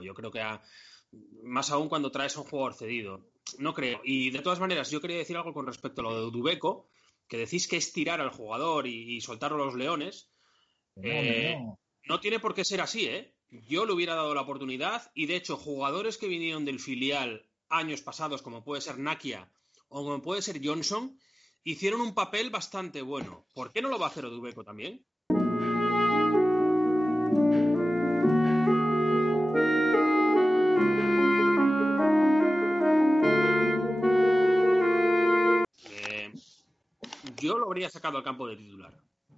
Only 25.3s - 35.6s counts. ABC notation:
X:1
M:3/4
L:1/16
Q:1/4=72
K:Ebm
V:1 name="Alto saxophone"
A4 G4 =D2 F2 | G2 A4 B2 A2 G2 | F4 D2 E2 F2 E2 | F2 z2 G4 F4 |]
V:2 name="Grand piano"
B,,, B,, B, E G E B, B,, B,,, F,, B, =D | E,, G B, G B, G E B, E G E B, | D,, A D A D A F D F A F D | =D,, B B, B B, B F B F B F B |]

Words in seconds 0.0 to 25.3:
Yo creo que más aún cuando traes a un jugador cedido. No creo. Y de todas maneras, yo quería decir algo con respecto a lo de Dubeco, que decís que es tirar al jugador y, soltarlo a los leones. Eh, no tiene por qué ser así, ¿eh? Yo le hubiera dado la oportunidad y de hecho jugadores que vinieron del filial años pasados, como puede ser Nakia o como puede ser Johnson, hicieron un papel bastante bueno. ¿Por qué no lo va a hacer Odubeco también?